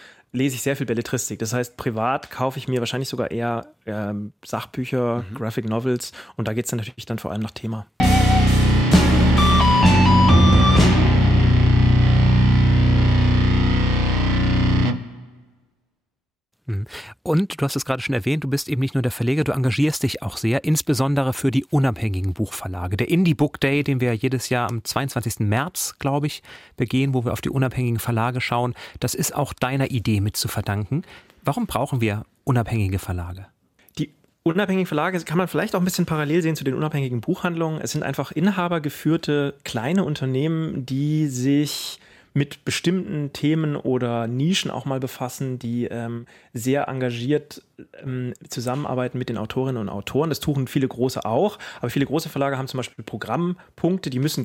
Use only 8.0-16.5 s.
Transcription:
Already playing: B1 F#2 B2 F#5
8.03 B0, open hi-hat
8.47 open hi-hat
8.91 D1 B1 F#2 B2, snare, open hi-hat
9.36 B1 F#2 B2 D6, open hi-hat
9.61 B5
9.82 F#1 B1 F#2 B2 A5, snare
10.06 B5
10.29 D6, mid tom
10.53 floor tom
10.75 B0 B1 F#2 B2, snare

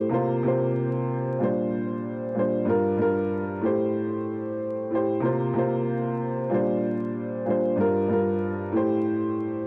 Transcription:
Already playing: A2 A3 G4 C5
0.09 C3 A#3 F4
0.14 C5
0.43 C3 A#3 F4
0.48 C5
1.39 A#2 G3 D4
1.44 C5
2.34 A#2 G3 D4
2.39 C5
2.65 G2 G3 F4
2.69 A#4
2.97 G2 G3 F4
3.02 A#4
3.61 A2 A3 G4
3.66 C5
4.91 A2 A3 G4
4.95 C5
5.20 C3 A#3 F4
5.25 C5
5.54 C3 A#3 F4
5.58 C5
6.50 A#2 G3 D4
6.54 C5
7.45 A#2 G3 D4
7.50 C5
7.76 G2 G3 F4
7.80 A#4
8.08 G2 G3 F4
8.13 A#4
8.72 A2 A3 G4
8.77 C5

